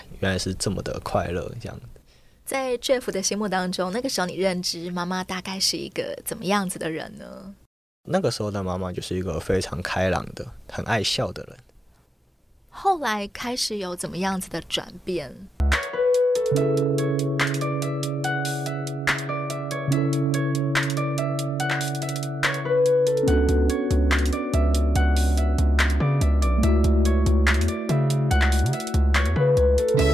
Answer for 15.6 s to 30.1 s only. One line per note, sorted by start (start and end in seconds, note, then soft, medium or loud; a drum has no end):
15.60 15.72 C#2 loud
15.60 15.79 D5 medium
15.60 16.56 E5 medium
15.60 16.49 F#5 loud
15.72 16.98 C#5 loud
15.72 clap loud
15.72 closed hi-hat medium
15.83 closed hi-hat medium
15.93 17.98 B4 medium
16.14 closed hi-hat medium
16.35 18.55 A4 medium
16.35 closed hi-hat medium
16.46 closed hi-hat soft
16.51 19.86 C#3 medium
16.51 19.87 C#4 medium
16.56 19.89 E4 medium
16.56 17.82 E5 medium
16.56 closed hi-hat medium
16.61 19.90 G#4 medium
16.77 closed hi-hat medium
16.98 17.67 C#5 medium
16.98 closed hi-hat medium
17.19 closed hi-hat medium
17.40 clap loud
17.40 closed hi-hat soft
17.47 closed hi-hat medium
17.54 closed hi-hat medium
17.61 19.28 D5 medium
17.61 closed hi-hat medium
17.82 18.66 E5 medium
17.82 closed hi-hat medium
18.03 closed hi-hat medium
18.24 19.85 F#5 loud
18.24 closed hi-hat medium
18.45 open hi-hat medium
18.66 19.49 E5 medium
18.66 closed hi-hat medium
18.87 closed hi-hat medium
19.08 clap loud
19.08 closed hi-hat soft
19.18 closed hi-hat medium
19.29 19.77 D5 medium
19.50 19.92 E5 medium
19.50 closed hi-hat medium
19.71 20.34 C#5 medium
19.71 closed hi-hat medium
19.88 23.21 C#3 medium
19.88 23.22 C#4 medium
19.92 23.25 E4 medium
19.92 21.18 E5 loud
19.92 closed hi-hat medium
19.97 23.26 A4 medium
20.13 closed hi-hat medium
20.34 21.03 C#5 medium
20.34 closed hi-hat medium
20.55 closed hi-hat medium
20.76 clap loud
20.76 closed hi-hat soft
20.83 closed hi-hat medium
20.90 closed hi-hat medium
20.97 22.50 D5 medium
20.97 closed hi-hat medium
21.18 22.02 E5 medium
21.18 closed hi-hat medium
21.39 closed hi-hat medium
21.60 23.21 F#5 loud
21.60 closed hi-hat medium
21.70 clap medium
21.81 closed hi-hat soft
21.81 open hi-hat medium
21.88 closed hi-hat medium
21.95 closed hi-hat medium
22.02 23.75 E5 medium
22.02 closed hi-hat medium
22.09 closed hi-hat medium
22.16 closed hi-hat medium
22.23 closed hi-hat medium
22.44 23.69 C#5 loud
22.44 clap loud
22.44 closed hi-hat medium
22.54 closed hi-hat medium
22.65 24.70 B4 medium
22.86 closed hi-hat medium
23.06 25.26 A4 medium
23.06 closed hi-hat medium
23.17 closed hi-hat soft
23.23 26.59 B3 medium
23.23 26.57 C#4 medium
23.28 23.48 C#2 loud
23.28 26.60 D4 medium
23.28 24.89 F#5 loud
23.28 closed hi-hat medium
23.33 26.62 F#4 medium
23.49 23.69 C#2 loud
23.49 closed hi-hat medium
23.70 24.39 C#5 medium
23.70 closed hi-hat medium
23.91 24.31 C#2 loud
23.91 closed hi-hat medium
24.12 clap loud
24.12 closed hi-hat soft
24.19 closed hi-hat medium
24.26 closed hi-hat medium
24.33 26.00 D5 medium
24.33 closed hi-hat medium
24.54 24.94 C#2 loud
24.54 25.37 E5 medium
24.54 closed hi-hat medium
24.75 closed hi-hat medium
24.96 25.56 C#2 loud
24.96 26.57 F#5 loud
24.96 closed hi-hat medium
25.17 open hi-hat medium
25.37 26.21 E5 medium
25.37 closed hi-hat medium
25.58 25.99 C#2 loud
25.58 closed hi-hat medium
25.79 clap loud
25.79 closed hi-hat soft
25.90 closed hi-hat medium
26.00 26.20 C#3 loud
26.00 26.42 D5 medium
26.21 26.44 C#2 loud
26.21 26.63 E5 medium
26.21 closed hi-hat medium
26.42 26.62 B1 loud
26.42 27.12 D5 medium
26.42 closed hi-hat medium
26.58 29.92 A3 medium
26.63 26.83 C#2 loud
26.63 29.95 E4 medium
26.63 27.89 E5 loud
26.63 closed hi-hat medium
26.68 29.97 F#4 medium
26.84 27.25 C#2 loud
26.84 closed hi-hat medium
27.05 27.74 C#5 medium
27.05 closed hi-hat medium
27.26 27.59 C#2 loud
27.26 closed hi-hat medium
27.47 clap loud
27.47 closed hi-hat soft
27.54 27.68 E2 loud
27.54 closed hi-hat medium
27.61 closed hi-hat medium
27.68 29.21 D5 medium
27.68 closed hi-hat medium
27.89 28.29 C#3 loud
27.89 28.73 E5 medium
27.89 closed hi-hat medium
28.10 closed hi-hat medium
28.31 28.64 C#2 loud
28.31 29.91 F#5 loud
28.31 closed hi-hat medium
28.42 clap medium
28.52 closed hi-hat soft
28.52 open hi-hat medium
28.59 28.73 C#3 loud
28.59 closed hi-hat medium
28.66 closed hi-hat medium
28.73 29.98 E5 medium
28.73 closed hi-hat medium
28.80 closed hi-hat medium
28.87 closed hi-hat medium
28.94 29.27 C#2 loud
28.94 closed hi-hat medium
29.15 30.14 C#5 medium
29.15 clap loud
29.15 closed hi-hat medium
29.25 29.35 E2 loud
29.25 closed hi-hat medium
29.36 29.56 C#3 loud
29.36 30.14 B4 medium
29.57 29.77 C#2 loud
29.57 closed hi-hat medium
29.78 30.14 A4 medium
29.78 closed hi-hat medium
29.88 closed hi-hat soft
29.94 30.14 C#3 medium
29.94 30.14 C#4 medium
29.99 30.14 C#2 loud
29.99 30.14 E4 medium
29.99 30.14 G#4 medium
29.99 30.14 C#5 medium
29.99 30.14 E5 medium
29.99 30.14 E5 loud
29.99 closed hi-hat medium
29.99 crash loud
30.04 30.14 G#4 medium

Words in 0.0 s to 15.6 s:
原来是这么的快乐这样。在 Jeff 的心目当中，那个时候你认知妈妈大概是一个怎么样子的人呢？那个时候的妈妈就是一个非常开朗的、很爱笑的人。后来开始有怎么样子的转变？